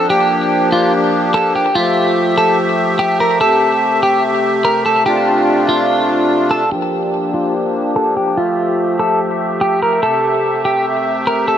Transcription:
0.00 1.72 F3 medium
0.00 1.72 D4 medium
0.10 1.74 A#3 medium
0.10 5.02 G4 medium
0.10 0.68 G4 loud
0.72 0.92 F4 medium
1.34 1.54 A4 medium
1.56 1.75 G4 medium
1.75 3.39 F3 medium
1.75 3.39 A3 medium
1.75 2.34 F4 loud
1.75 5.03 E5 medium
2.38 2.57 A4 medium
2.99 3.19 G4 loud
3.20 3.40 A#4 medium
3.41 5.05 C3 medium
3.41 6.69 A3 medium
3.41 3.99 A4 loud
4.03 4.23 G4 medium
4.65 4.85 A#4 medium
4.86 5.05 A4 medium
5.06 6.70 C3 medium
5.06 6.70 D4 medium
5.06 6.70 F4 medium
5.06 5.65 G4 loud
5.69 6.47 F4 medium
6.51 6.71 A4 medium
6.72 10.00 F3 medium
6.72 8.36 A#3 medium
6.72 8.36 D4 medium
6.72 7.30 G4 loud
6.72 11.58 G4 medium
7.34 7.54 F4 medium
7.96 8.16 A4 medium
8.17 8.36 G4 medium
8.37 11.58 A3 medium
8.37 8.96 F4 loud
8.37 11.58 E5 medium
8.99 9.19 A4 medium
9.61 9.81 G4 medium
9.82 10.02 A#4 medium
10.03 11.58 C3 medium
10.03 10.61 A4 loud
10.65 10.85 G4 medium
11.27 11.47 A#4 medium
11.48 11.58 A4 medium

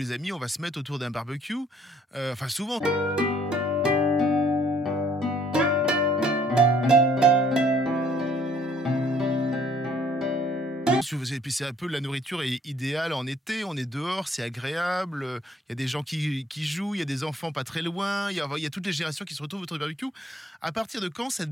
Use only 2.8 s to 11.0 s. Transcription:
2.80 4.84 G2 medium
2.80 3.83 D3 medium
2.85 3.17 A#4 medium
3.18 4.18 B3 medium
3.18 3.50 G4 medium
3.52 5.52 D4 soft
3.52 3.84 F4 medium
3.84 6.86 D3 medium
3.84 4.18 G4 medium
4.19 5.19 B3 medium
4.85 5.83 G2 medium
5.22 6.84 B3 medium
5.53 6.83 D4 medium
5.53 5.87 F4 medium
5.53 5.86 D5 medium
5.84 6.19 G2 medium
5.84 6.18 F4 medium
5.88 6.20 D5 medium
6.18 6.49 A2 medium
6.22 6.52 F4 medium
6.22 6.54 D5 medium
6.50 6.83 B2 medium
6.57 6.86 D5 medium
6.57 6.88 F5 medium
6.83 7.85 C3 medium
6.89 7.19 C5 medium
6.89 7.21 F5 medium
7.17 8.19 G3 medium
7.22 7.52 C5 medium
7.22 7.54 F5 medium
7.51 9.51 C4 medium
7.56 9.52 E5 medium
7.86 9.83 E3 medium
8.19 9.19 G3 medium
8.85 9.87 C3 medium
9.20 10.21 G3 medium
9.53 10.83 C4 medium
9.84 10.83 E3 medium
10.21 11.01 G3 medium
10.87 11.01 C3 medium
10.87 11.01 G4 medium

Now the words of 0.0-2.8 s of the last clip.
les amis, on va se mettre autour d'un barbecue. Enfin, souvent,